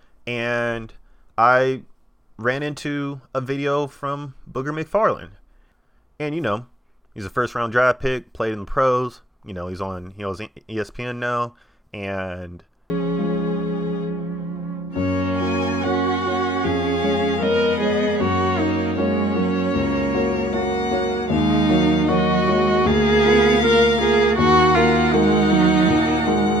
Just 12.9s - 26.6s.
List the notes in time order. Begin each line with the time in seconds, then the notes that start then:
Already playing: C#2 F3 C#4 G#4
13.19 G#3 F4 C#5
14.94 F#2 A#3 C#4 C#5
15.38 A#3 F#4 C#5 G#5
15.82 A#3 C#4 F#4 C#5 F#5
16.25 A#3 C#4 F#4 C#5
16.64 F2 G#4 F5
17.03 G#3 G#4 C#5
17.40 G#3 B3 G#4 A#4 C#5 D#5
17.80 G#3 G#4 C#5
18.20 F#2 A#3 F#4 C#5
18.58 A#3 D#4 F#4 C#5
18.98 G#3 A#3 C#4 F#4 C#5
19.35 F#3 A#3 F#4 C#5
19.75 C#2 A#3
20.14 A#3 F#4 C#5
20.53 A#3 F#4 C#5 F#5
20.91 A#3 F#4 C#5
21.30 D#2 G#3 D#4 F5
21.69 F#3 A#3 F#4 C#5
22.08 F#3 A#3 F#4 C#5 D#5
22.48 G#3 A#3 F#4 C#5
22.85 D2 A#3 G#4 F5
23.25 A#3 B3 F4 A#4
23.63 A#3 F4 A#4
24.01 A#3 F4 G#4 A#4
24.38 D#2 A#3 F#4 F#5
24.75 A#3 F4 F#4 A#4
25.12 G#3 A#3 D#4 F#4 A#4
25.51 F#3 A#3 F#4 A#4
25.89 A#2 A#3
26.27 G#3 A#3 F#4 A#4